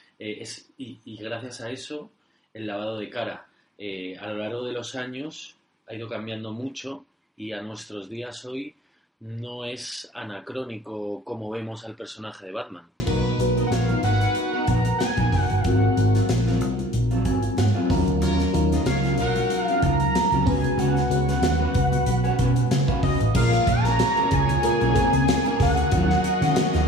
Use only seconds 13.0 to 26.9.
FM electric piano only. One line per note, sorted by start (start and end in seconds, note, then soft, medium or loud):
13.06 13.31 A#3 medium
13.06 13.31 B3 medium
13.06 13.31 D#4 medium
13.06 13.31 F#4 medium
13.06 13.31 B4 medium
13.39 14.31 B3 medium
13.39 14.31 D#4 medium
13.39 14.32 F#4 medium
13.39 14.31 A#4 medium
13.39 14.32 B4 medium
15.65 15.88 G#3 medium
15.65 15.89 C4 medium
15.65 15.89 F4 medium
15.65 15.89 F#4 medium
15.65 15.89 A#4 medium
15.97 16.89 G#3 medium
15.97 16.89 C4 medium
15.97 16.89 D#4 medium
15.97 16.89 F#4 medium
15.97 16.89 A#4 medium
17.25 17.55 G#5 medium
17.58 17.74 F#5 medium
17.75 18.19 F5 medium
17.89 18.42 F#3 medium
17.89 18.42 C#4 medium
17.89 18.42 D#4 medium
17.89 18.42 F4 medium
17.89 18.43 A#4 loud
18.53 19.45 F#3 medium
18.53 19.45 C#4 medium
18.53 19.45 D#4 medium
18.53 19.45 F4 medium
18.53 19.46 A#4 medium
20.45 20.98 G#3 medium
20.45 20.99 B3 medium
20.45 20.99 C#4 medium
20.45 20.53 F4 medium
20.45 20.99 B4 medium
20.53 21.02 F#4 medium
21.10 22.02 G#3 medium
21.10 22.02 B3 medium
21.10 22.02 C#4 medium
21.10 22.02 F#4 medium
21.10 22.03 B4 medium
21.74 22.04 B5 medium
22.06 22.23 B5 medium
22.24 22.38 G#5 medium
22.39 22.69 F#5 medium
22.71 22.87 G#5 medium
22.89 23.02 F5 medium
23.03 23.33 D#5 medium
23.34 24.26 G#3 medium
23.34 24.26 A#3 medium
23.34 24.26 C#4 medium
23.34 24.27 F4 medium
23.34 24.27 A#4 medium
24.63 24.87 G#3 medium
24.63 24.87 A#3 medium
24.63 24.87 C#4 medium
24.63 24.88 F4 medium
24.63 24.88 A#4 medium
24.94 25.64 G#3 medium
24.94 25.64 A#3 medium
24.94 25.02 C4 soft
24.94 25.64 F4 medium
24.94 25.64 A#4 medium
25.01 25.67 C#4 medium
25.91 25.99 F3 medium
25.91 26.83 C#4 medium
25.91 26.84 D#4 medium
25.91 26.84 F#4 medium
25.91 26.84 A#4 medium
25.98 26.87 F#3 medium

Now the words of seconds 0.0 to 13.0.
Eh, es, y, y gracias a eso, el lavado de cara eh, a lo largo de los años ha ido cambiando mucho y a nuestros días hoy no es anacrónico como vemos al personaje de Batman.